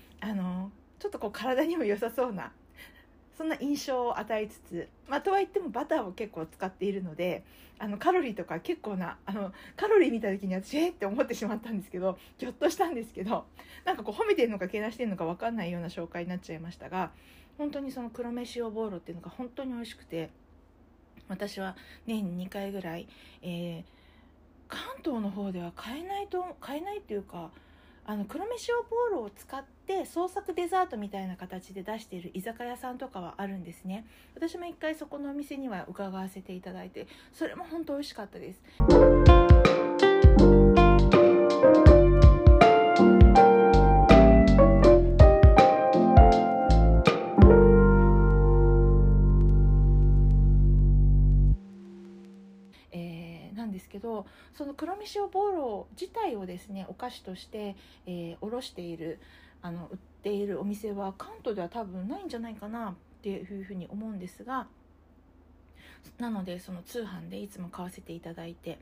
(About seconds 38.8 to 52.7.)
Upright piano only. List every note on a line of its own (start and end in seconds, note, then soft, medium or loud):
38.80 38.92 A3 medium
38.80 38.90 G4 medium
38.80 38.91 A#4 medium
38.80 38.92 C#5 medium
38.88 40.34 F3 medium
38.88 40.35 D4 medium
38.92 40.36 A4 medium
38.92 39.00 B4 medium
39.01 40.41 C5 medium
40.36 41.82 G3 medium
40.36 41.83 D4 medium
40.40 41.13 F4 medium
40.40 41.86 A#4 medium
41.14 41.60 F4 medium
41.14 41.64 D5 medium
41.63 41.86 D#4 medium
41.63 41.88 C5 medium
41.87 42.58 F4 medium
41.87 42.63 D5 medium
42.61 43.32 A4 medium
42.61 43.37 F5 medium
42.98 44.05 G3 medium
42.98 44.05 A#3 soft
42.98 44.06 F4 medium
43.35 44.06 A#4 medium
43.35 44.11 G5 loud
44.09 44.80 G3 medium
44.09 44.80 A#3 soft
44.09 44.80 C#4 medium
44.09 44.56 G4 medium
44.09 44.60 E5 medium
44.58 44.82 E4 medium
44.58 44.84 C#5 medium
44.82 44.93 F4 medium
44.82 44.91 D5 medium
45.20 45.55 G4 medium
45.20 45.58 D#5 medium
45.56 46.14 C5 medium
45.56 46.18 G5 medium
45.94 46.47 F3 medium
45.94 46.47 A3 soft
45.94 46.47 C4 medium
46.17 47.02 A4 medium
46.17 47.01 F5 medium
47.38 51.52 G3 medium
47.42 51.56 F4 medium
47.42 51.60 A4 medium
47.50 51.64 A#4 medium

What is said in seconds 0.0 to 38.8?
あのちょっとこう体にも良さそうなそんな印象を与えつつ、まあ、とはいってもバターを結構使っているのであのカロリーとか結構なあのカロリー見た時に私えって思ってしまったんですけどぎょっとしたんですけどなんかこう褒めてるのかけなしてるのか分かんないような紹介になっちゃいましたが本当にその黒飯塩ボーロっていうのが本当に美味しくて 私は年2回ぐらい、えー、関東の方では買えないと買えないっていうかあの黒飯用ボールを使って創作デザートみたいな形で出している居酒屋さんとかはあるんですね。私も一回そこのお店には伺わせていただいてそれも本当美味しかったです、